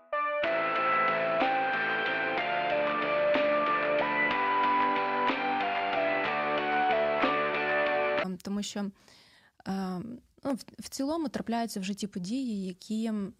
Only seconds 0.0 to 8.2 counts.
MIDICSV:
0, 0, Header, 1, 7, 480
1, 0, Start_track
1, 0, Tempo, 645717
1, 327, Time_signature, 6, 3, 24, 8
1, 6122, End_track
2, 0, Start_track
2, 0, Title_t, "String machine"
2, 0, Program_c, 0, 50
2, 335, Note_on_c, 0, 88, 85
2, 336, Note_on_c, 0, 72, 82
2, 337, Note_on_c, 0, 81, 77
2, 1756, Note_off_c, 0, 88, 0
2, 1757, Note_off_c, 0, 72, 0
2, 1757, Note_off_c, 0, 81, 0
2, 1768, Note_on_c, 0, 69, 82
2, 1770, Note_on_c, 0, 77, 76
2, 1775, Note_on_c, 0, 86, 93
2, 3192, Note_off_c, 0, 69, 0
2, 3193, Note_off_c, 0, 77, 0
2, 3195, Note_off_c, 0, 86, 0
2, 3213, Note_on_c, 0, 79, 75
2, 3214, Note_on_c, 0, 86, 90
2, 3217, Note_on_c, 0, 71, 88
2, 4634, Note_off_c, 0, 79, 0
2, 4636, Note_off_c, 0, 71, 0
2, 4653, Note_on_c, 0, 69, 81
2, 4655, Note_on_c, 0, 78, 79
2, 6059, Note_off_c, 0, 86, 0
2, 6075, Note_off_c, 0, 78, 0
2, 6090, Note_on_c, 0, 84, 93
2, 6122, Note_off_c, 0, 69, 0
2, 6122, Note_off_c, 0, 84, 0
2, 6122, End_track
3, 0, Start_track
3, 0, Title_t, "Analog synth lead"
3, 0, Program_c, 1, 81
3, 93, Note_on_c, 1, 74, 86
3, 313, Note_off_c, 1, 74, 0
3, 330, Note_on_c, 1, 76, 101
3, 1050, Note_on_c, 1, 79, 109
3, 1061, Note_off_c, 1, 76, 0
3, 1765, Note_off_c, 1, 79, 0
3, 1770, Note_on_c, 1, 77, 96
3, 2016, Note_on_c, 1, 74, 99
3, 2027, Note_off_c, 1, 77, 0
3, 2491, Note_off_c, 1, 74, 0
3, 2505, Note_on_c, 1, 74, 94
3, 2982, Note_on_c, 1, 83, 119
3, 2993, Note_off_c, 1, 74, 0
3, 3933, Note_off_c, 1, 83, 0
3, 3936, Note_on_c, 1, 79, 104
3, 4183, Note_on_c, 1, 77, 96
3, 4195, Note_off_c, 1, 79, 0
3, 4430, Note_on_c, 1, 76, 99
3, 4441, Note_off_c, 1, 77, 0
3, 4666, Note_on_c, 1, 74, 88
3, 4678, Note_off_c, 1, 76, 0
3, 4894, Note_on_c, 1, 78, 99
3, 4906, Note_off_c, 1, 74, 0
3, 5146, Note_on_c, 1, 76, 87
3, 5157, Note_off_c, 1, 78, 0
3, 5377, Note_on_c, 1, 74, 90
3, 5388, Note_off_c, 1, 76, 0
3, 5850, Note_off_c, 1, 74, 0
3, 5859, Note_on_c, 1, 74, 85
3, 6114, Note_off_c, 1, 74, 0
3, 6122, End_track
4, 0, Start_track
4, 0, Title_t, "Overdriven electric guitar"
4, 0, Program_c, 2, 29
4, 325, Note_on_c, 2, 52, 90
4, 337, Note_on_c, 2, 57, 90
4, 348, Note_on_c, 2, 60, 107
4, 559, Note_off_c, 2, 60, 0
4, 568, Note_on_c, 2, 60, 71
4, 587, Note_off_c, 2, 57, 0
4, 590, Note_on_c, 2, 57, 62
4, 799, Note_off_c, 2, 52, 0
4, 808, Note_on_c, 2, 52, 71
4, 815, Note_off_c, 2, 57, 0
4, 818, Note_on_c, 2, 57, 75
4, 819, Note_off_c, 2, 60, 0
4, 828, Note_on_c, 2, 60, 71
4, 1039, Note_off_c, 2, 60, 0
4, 1048, Note_on_c, 2, 60, 73
4, 1062, Note_off_c, 2, 57, 0
4, 1071, Note_on_c, 2, 57, 59
4, 1278, Note_off_c, 2, 52, 0
4, 1287, Note_on_c, 2, 52, 76
4, 1288, Note_off_c, 2, 57, 0
4, 1297, Note_on_c, 2, 57, 76
4, 1298, Note_off_c, 2, 60, 0
4, 1307, Note_on_c, 2, 60, 81
4, 1514, Note_off_c, 2, 60, 0
4, 1523, Note_on_c, 2, 60, 64
4, 1536, Note_off_c, 2, 57, 0
4, 1545, Note_on_c, 2, 57, 57
4, 1750, Note_off_c, 2, 60, 0
4, 1752, Note_off_c, 2, 52, 0
4, 1761, Note_off_c, 2, 57, 0
4, 1766, Note_on_c, 2, 53, 91
4, 1778, Note_on_c, 2, 57, 95
4, 1790, Note_on_c, 2, 62, 107
4, 2001, Note_off_c, 2, 62, 0
4, 2004, Note_on_c, 2, 62, 65
4, 2019, Note_off_c, 2, 57, 0
4, 2027, Note_on_c, 2, 57, 59
4, 2239, Note_off_c, 2, 53, 0
4, 2248, Note_on_c, 2, 53, 70
4, 2252, Note_off_c, 2, 57, 0
4, 2260, Note_on_c, 2, 57, 79
4, 2267, Note_off_c, 2, 62, 0
4, 2270, Note_on_c, 2, 62, 77
4, 2485, Note_off_c, 2, 62, 0
4, 2488, Note_on_c, 2, 62, 68
4, 2501, Note_off_c, 2, 57, 0
4, 2510, Note_on_c, 2, 57, 66
4, 2716, Note_off_c, 2, 53, 0
4, 2725, Note_on_c, 2, 53, 70
4, 2726, Note_off_c, 2, 57, 0
4, 2735, Note_on_c, 2, 57, 74
4, 2742, Note_off_c, 2, 62, 0
4, 2745, Note_on_c, 2, 62, 77
4, 2964, Note_off_c, 2, 62, 0
4, 2967, Note_on_c, 2, 62, 73
4, 2980, Note_off_c, 2, 57, 0
4, 2989, Note_on_c, 2, 57, 58
4, 3191, Note_off_c, 2, 53, 0
4, 3201, Note_off_c, 2, 57, 0
4, 3204, Note_on_c, 2, 59, 96
4, 3212, Note_off_c, 2, 62, 0
4, 3215, Note_on_c, 2, 62, 96
4, 3225, Note_on_c, 2, 67, 106
4, 3437, Note_off_c, 2, 67, 0
4, 3446, Note_on_c, 2, 67, 76
4, 3463, Note_off_c, 2, 62, 0
4, 3466, Note_on_c, 2, 62, 59
4, 3673, Note_off_c, 2, 59, 0
4, 3682, Note_on_c, 2, 59, 72
4, 3689, Note_off_c, 2, 62, 0
4, 3692, Note_off_c, 2, 67, 0
4, 3692, Note_on_c, 2, 62, 70
4, 3701, Note_on_c, 2, 67, 86
4, 3914, Note_off_c, 2, 67, 0
4, 3923, Note_on_c, 2, 67, 74
4, 3935, Note_off_c, 2, 62, 0
4, 3943, Note_on_c, 2, 62, 60
4, 4152, Note_off_c, 2, 59, 0
4, 4161, Note_on_c, 2, 59, 79
4, 4165, Note_off_c, 2, 62, 0
4, 4174, Note_on_c, 2, 62, 75
4, 4176, Note_off_c, 2, 67, 0
4, 4185, Note_on_c, 2, 67, 83
4, 4395, Note_off_c, 2, 67, 0
4, 4404, Note_on_c, 2, 67, 74
4, 4418, Note_off_c, 2, 62, 0
4, 4426, Note_on_c, 2, 62, 54
4, 4628, Note_off_c, 2, 59, 0
4, 4630, Note_off_c, 2, 67, 0
4, 4641, Note_off_c, 2, 62, 0
4, 4642, Note_on_c, 2, 57, 98
4, 4653, Note_on_c, 2, 62, 94
4, 4662, Note_on_c, 2, 66, 103
4, 4878, Note_off_c, 2, 66, 0
4, 4887, Note_on_c, 2, 66, 75
4, 4901, Note_off_c, 2, 62, 0
4, 4909, Note_on_c, 2, 62, 55
4, 5128, Note_off_c, 2, 57, 0
4, 5131, Note_on_c, 2, 57, 76
4, 5135, Note_off_c, 2, 62, 0
4, 5143, Note_on_c, 2, 62, 74
4, 5144, Note_off_c, 2, 66, 0
4, 5153, Note_on_c, 2, 66, 81
4, 5352, Note_off_c, 2, 66, 0
4, 5361, Note_on_c, 2, 66, 72
4, 5374, Note_off_c, 2, 62, 0
4, 5383, Note_on_c, 2, 62, 56
4, 5598, Note_off_c, 2, 57, 0
4, 5601, Note_on_c, 2, 57, 69
4, 5604, Note_off_c, 2, 62, 0
4, 5613, Note_on_c, 2, 62, 70
4, 5614, Note_off_c, 2, 66, 0
4, 5623, Note_on_c, 2, 66, 83
4, 5833, Note_off_c, 2, 66, 0
4, 5842, Note_on_c, 2, 66, 70
4, 5854, Note_off_c, 2, 62, 0
4, 5863, Note_on_c, 2, 62, 56
4, 6069, Note_off_c, 2, 66, 0
4, 6078, Note_on_c, 2, 52, 81
4, 6079, Note_off_c, 2, 62, 0
4, 6087, Note_off_c, 2, 57, 0
4, 6090, Note_on_c, 2, 57, 95
4, 6122, Note_off_c, 2, 52, 0
4, 6122, Note_off_c, 2, 57, 0
4, 6122, End_track
5, 0, Start_track
5, 0, Title_t, "Overdriven electric guitar"
5, 0, Program_c, 3, 29
5, 1057, Note_on_c, 3, 52, 68
5, 1271, Note_off_c, 3, 52, 0
5, 2503, Note_on_c, 3, 53, 76
5, 2713, Note_off_c, 3, 53, 0
5, 3936, Note_on_c, 3, 59, 73
5, 4148, Note_off_c, 3, 59, 0
5, 5379, Note_on_c, 3, 57, 70
5, 5592, Note_off_c, 3, 57, 0
5, 6122, End_track
6, 0, Start_track
6, 0, Title_t, "Picked electric bass"
6, 0, Program_c, 4, 34
6, 326, Note_on_c, 4, 33, 93
6, 532, Note_off_c, 4, 33, 0
6, 571, Note_on_c, 4, 33, 87
6, 775, Note_off_c, 4, 33, 0
6, 803, Note_on_c, 4, 33, 81
6, 1010, Note_off_c, 4, 33, 0
6, 1043, Note_on_c, 4, 33, 82
6, 1250, Note_off_c, 4, 33, 0
6, 1289, Note_on_c, 4, 33, 84
6, 1494, Note_off_c, 4, 33, 0
6, 1533, Note_on_c, 4, 33, 76
6, 1736, Note_off_c, 4, 33, 0
6, 1769, Note_on_c, 4, 38, 95
6, 2179, Note_off_c, 4, 38, 0
6, 2248, Note_on_c, 4, 38, 82
6, 2453, Note_off_c, 4, 38, 0
6, 2490, Note_on_c, 4, 38, 79
6, 2694, Note_off_c, 4, 38, 0
6, 2732, Note_on_c, 4, 38, 85
6, 2935, Note_off_c, 4, 38, 0
6, 2969, Note_on_c, 4, 38, 79
6, 3173, Note_off_c, 4, 38, 0
6, 3205, Note_on_c, 4, 31, 99
6, 3411, Note_off_c, 4, 31, 0
6, 3450, Note_on_c, 4, 31, 89
6, 3654, Note_off_c, 4, 31, 0
6, 3692, Note_on_c, 4, 31, 88
6, 3895, Note_off_c, 4, 31, 0
6, 3928, Note_on_c, 4, 31, 86
6, 4132, Note_off_c, 4, 31, 0
6, 4167, Note_on_c, 4, 31, 93
6, 4371, Note_off_c, 4, 31, 0
6, 4407, Note_on_c, 4, 37, 81
6, 4612, Note_off_c, 4, 37, 0
6, 4647, Note_on_c, 4, 38, 91
6, 5057, Note_off_c, 4, 38, 0
6, 5125, Note_on_c, 4, 38, 82
6, 5330, Note_off_c, 4, 38, 0
6, 5363, Note_on_c, 4, 38, 84
6, 5569, Note_off_c, 4, 38, 0
6, 5603, Note_on_c, 4, 38, 85
6, 5809, Note_off_c, 4, 38, 0
6, 5845, Note_on_c, 4, 31, 78
6, 6088, Note_off_c, 4, 31, 0
6, 6088, Note_on_c, 4, 33, 91
6, 6122, Note_off_c, 4, 33, 0
6, 6122, End_track
7, 0, Start_track
7, 0, Title_t, "Drums"
7, 324, Note_on_c, 9, 51, 88
7, 325, Note_on_c, 9, 36, 102
7, 331, Note_on_c, 9, 39, 79
7, 398, Note_off_c, 9, 51, 0
7, 400, Note_off_c, 9, 36, 0
7, 405, Note_off_c, 9, 39, 0
7, 455, Note_on_c, 9, 39, 25
7, 529, Note_off_c, 9, 39, 0
7, 561, Note_on_c, 9, 51, 69
7, 635, Note_off_c, 9, 51, 0
7, 687, Note_on_c, 9, 39, 65
7, 762, Note_off_c, 9, 39, 0
7, 801, Note_on_c, 9, 51, 63
7, 875, Note_off_c, 9, 51, 0
7, 1043, Note_on_c, 9, 51, 91
7, 1049, Note_on_c, 9, 39, 82
7, 1051, Note_on_c, 9, 38, 111
7, 1117, Note_off_c, 9, 51, 0
7, 1124, Note_off_c, 9, 39, 0
7, 1126, Note_off_c, 9, 38, 0
7, 1173, Note_on_c, 9, 39, 27
7, 1248, Note_off_c, 9, 39, 0
7, 1287, Note_on_c, 9, 51, 67
7, 1362, Note_off_c, 9, 51, 0
7, 1412, Note_on_c, 9, 39, 69
7, 1486, Note_off_c, 9, 39, 0
7, 1531, Note_on_c, 9, 51, 64
7, 1535, Note_on_c, 9, 39, 26
7, 1605, Note_off_c, 9, 51, 0
7, 1609, Note_off_c, 9, 39, 0
7, 1766, Note_on_c, 9, 36, 102
7, 1767, Note_on_c, 9, 51, 84
7, 1776, Note_on_c, 9, 39, 89
7, 1840, Note_off_c, 9, 36, 0
7, 1841, Note_off_c, 9, 51, 0
7, 1850, Note_off_c, 9, 39, 0
7, 1896, Note_on_c, 9, 39, 29
7, 1970, Note_off_c, 9, 39, 0
7, 2005, Note_on_c, 9, 51, 73
7, 2079, Note_off_c, 9, 51, 0
7, 2140, Note_on_c, 9, 39, 74
7, 2215, Note_off_c, 9, 39, 0
7, 2245, Note_on_c, 9, 51, 68
7, 2319, Note_off_c, 9, 51, 0
7, 2483, Note_on_c, 9, 51, 98
7, 2491, Note_on_c, 9, 38, 110
7, 2499, Note_on_c, 9, 39, 85
7, 2557, Note_off_c, 9, 51, 0
7, 2565, Note_off_c, 9, 38, 0
7, 2574, Note_off_c, 9, 39, 0
7, 2622, Note_on_c, 9, 39, 28
7, 2696, Note_off_c, 9, 39, 0
7, 2723, Note_on_c, 9, 51, 69
7, 2797, Note_off_c, 9, 51, 0
7, 2851, Note_on_c, 9, 39, 71
7, 2926, Note_off_c, 9, 39, 0
7, 2962, Note_on_c, 9, 51, 74
7, 2974, Note_on_c, 9, 39, 26
7, 3036, Note_off_c, 9, 51, 0
7, 3048, Note_off_c, 9, 39, 0
7, 3202, Note_on_c, 9, 51, 97
7, 3203, Note_on_c, 9, 36, 112
7, 3209, Note_on_c, 9, 39, 85
7, 3276, Note_off_c, 9, 51, 0
7, 3277, Note_off_c, 9, 36, 0
7, 3283, Note_off_c, 9, 39, 0
7, 3335, Note_on_c, 9, 39, 27
7, 3409, Note_off_c, 9, 39, 0
7, 3444, Note_on_c, 9, 51, 78
7, 3518, Note_off_c, 9, 51, 0
7, 3574, Note_on_c, 9, 39, 71
7, 3648, Note_off_c, 9, 39, 0
7, 3687, Note_on_c, 9, 51, 68
7, 3761, Note_off_c, 9, 51, 0
7, 3927, Note_on_c, 9, 39, 96
7, 3927, Note_on_c, 9, 51, 98
7, 3935, Note_on_c, 9, 38, 110
7, 4001, Note_off_c, 9, 39, 0
7, 4001, Note_off_c, 9, 51, 0
7, 4009, Note_off_c, 9, 38, 0
7, 4045, Note_on_c, 9, 39, 29
7, 4119, Note_off_c, 9, 39, 0
7, 4166, Note_on_c, 9, 51, 73
7, 4240, Note_off_c, 9, 51, 0
7, 4284, Note_on_c, 9, 39, 70
7, 4358, Note_off_c, 9, 39, 0
7, 4407, Note_on_c, 9, 39, 28
7, 4407, Note_on_c, 9, 51, 75
7, 4481, Note_off_c, 9, 51, 0
7, 4482, Note_off_c, 9, 39, 0
7, 4646, Note_on_c, 9, 39, 88
7, 4647, Note_on_c, 9, 36, 114
7, 4648, Note_on_c, 9, 51, 89
7, 4720, Note_off_c, 9, 39, 0
7, 4721, Note_off_c, 9, 36, 0
7, 4722, Note_off_c, 9, 51, 0
7, 4888, Note_on_c, 9, 51, 75
7, 4962, Note_off_c, 9, 51, 0
7, 5003, Note_on_c, 9, 39, 73
7, 5078, Note_off_c, 9, 39, 0
7, 5133, Note_on_c, 9, 51, 65
7, 5208, Note_off_c, 9, 51, 0
7, 5363, Note_on_c, 9, 39, 88
7, 5369, Note_on_c, 9, 51, 91
7, 5377, Note_on_c, 9, 38, 111
7, 5437, Note_off_c, 9, 39, 0
7, 5444, Note_off_c, 9, 51, 0
7, 5452, Note_off_c, 9, 38, 0
7, 5487, Note_on_c, 9, 39, 26
7, 5561, Note_off_c, 9, 39, 0
7, 5607, Note_on_c, 9, 51, 67
7, 5682, Note_off_c, 9, 51, 0
7, 5726, Note_on_c, 9, 39, 66
7, 5800, Note_off_c, 9, 39, 0
7, 5845, Note_on_c, 9, 51, 69
7, 5920, Note_off_c, 9, 51, 0
7, 5969, Note_on_c, 9, 39, 27
7, 6044, Note_off_c, 9, 39, 0
7, 6083, Note_on_c, 9, 49, 89
7, 6084, Note_on_c, 9, 39, 81
7, 6085, Note_on_c, 9, 36, 110
7, 6122, Note_off_c, 9, 36, 0
7, 6122, Note_off_c, 9, 39, 0
7, 6122, Note_off_c, 9, 49, 0
7, 6122, End_track
0, 0, End_of_file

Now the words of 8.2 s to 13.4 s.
тому що ну, в цілому трапляються в житті події, які